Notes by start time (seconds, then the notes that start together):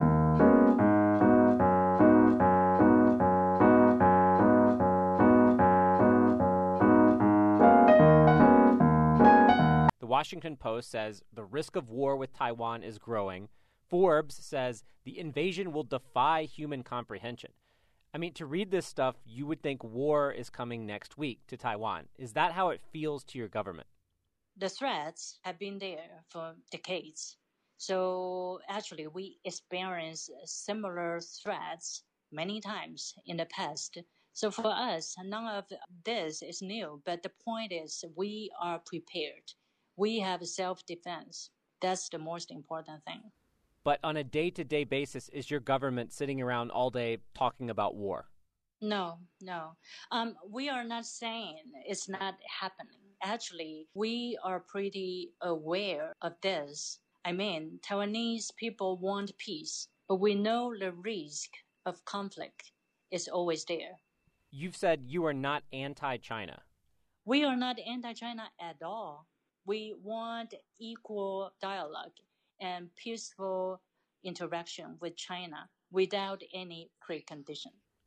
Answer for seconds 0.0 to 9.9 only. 0.00 D#2
0.39 G#3 A#3 B3 C#4 F#4
0.79 G#2
1.20 G#2 B3 D#4 F#4
1.59 F#2
1.99 G#2 B3 D#4 F#4
2.40 F#2
2.79 G#2 B3 D#4 F#4
3.20 F#2
3.60 G#2 B3 D#4 F#4
4.00 F#2
4.39 G#2 B3 D#4 F#4
4.80 F#2
5.19 G#2 B3 D#4 F#4
5.59 F#2
5.99 G#2 B3 D#4 F#4
6.40 F#2
6.80 G#2 B3 D#4 F#4
7.20 G#2
7.59 G#3 A#3 B3 C#4 F#4 F5
7.88 D#5
7.99 D#2 D#3
8.27 F#5
8.39 G#3 A#3 B3 C#4 F#4
8.80 D#2
9.19 G#3 A#3 B3 C#4 F#4
9.24 G#5
9.49 F#5
9.59 D#2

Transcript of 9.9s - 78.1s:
The Washington Post says the risk of war with Taiwan is growing. Forbes says the invasion will defy human comprehension. I mean, to read this stuff, you would think war is coming next week to Taiwan. Is that how it feels to your government? The threats have been there for decades. So actually, we experienced similar threats many times in the past. So for us, none of this is new. But the point is, we are prepared. We have self defense. That's the most important thing. But on a day to day basis, is your government sitting around all day talking about war? No, no. Um, we are not saying it's not happening. Actually, we are pretty aware of this. I mean, Taiwanese people want peace, but we know the risk of conflict is always there. You've said you are not anti China. We are not anti China at all. We want equal dialogue and peaceful interaction with China without any precondition.